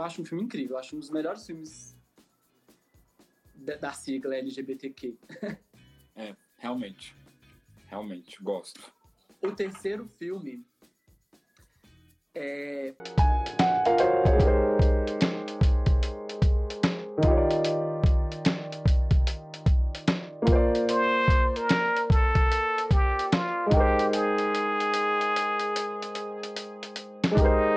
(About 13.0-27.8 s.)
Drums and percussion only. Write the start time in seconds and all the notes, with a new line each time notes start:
13.05 closed hi-hat
13.18 kick, closed hi-hat
13.46 closed hi-hat
13.59 snare, closed hi-hat
13.85 closed hi-hat
13.98 closed hi-hat
14.25 kick, closed hi-hat
14.40 kick, closed hi-hat
14.79 kick, closed hi-hat
15.07 closed hi-hat
15.21 snare, closed hi-hat
15.48 closed hi-hat
15.61 kick, closed hi-hat
15.86 kick, closed hi-hat
16.03 closed hi-hat
16.29 closed hi-hat
16.42 kick, closed hi-hat
16.70 closed hi-hat
16.83 snare, closed hi-hat
17.23 kick, closed hi-hat
17.51 closed hi-hat
17.65 closed hi-hat
18.04 kick, closed hi-hat
18.32 closed hi-hat
18.45 snare, closed hi-hat
18.72 closed hi-hat
18.86 kick, closed hi-hat
19.11 kick, closed hi-hat
19.27 closed hi-hat
19.54 closed hi-hat
19.66 kick, closed hi-hat
19.95 closed hi-hat
20.08 snare, closed hi-hat
20.47 kick, closed hi-hat
20.75 closed hi-hat
20.89 closed hi-hat
21.28 kick, closed hi-hat
21.56 closed hi-hat
21.69 snare, closed hi-hat
21.96 closed hi-hat
22.10 kick, closed hi-hat
22.35 kick, closed hi-hat
22.52 closed hi-hat
22.78 closed hi-hat
22.91 kick, closed hi-hat
23.19 closed hi-hat
23.32 snare, closed hi-hat
23.71 kick, closed hi-hat
23.99 closed hi-hat
24.13 closed hi-hat
24.38 closed hi-hat
24.55 closed hi-hat
24.80 closed hi-hat
24.94 closed hi-hat
25.21 closed hi-hat
25.36 closed hi-hat
25.59 closed hi-hat
25.76 closed hi-hat
26.02 closed hi-hat
26.15 closed hi-hat
26.43 closed hi-hat
26.56 closed hi-hat
26.83 closed hi-hat
26.96 closed hi-hat
27.24 snare, closed hi-hat
27.37 kick, closed hi-hat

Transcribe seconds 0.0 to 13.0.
acho um filme incrível. Eu acho um dos melhores filmes da, sigla LGBTQ. é, realmente. Realmente, gosto. O terceiro filme é,